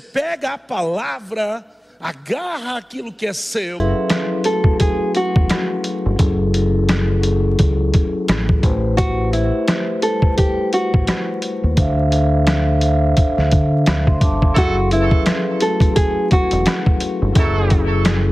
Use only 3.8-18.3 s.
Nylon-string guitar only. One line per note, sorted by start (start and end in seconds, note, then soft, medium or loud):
3.80 4.41 E4 medium
4.45 4.76 A4 medium
4.80 5.11 G#4 medium
5.16 6.16 F#4 medium
8.97 9.29 F#4 loud
9.33 9.99 E4 medium
10.03 10.34 A4 medium
10.38 10.69 G4 medium
10.73 11.74 F#4 medium
14.58 14.89 F#4 loud
14.92 15.58 E4 medium
15.62 15.93 A4 medium
15.96 16.27 G#4 medium
16.33 17.32 F#4 medium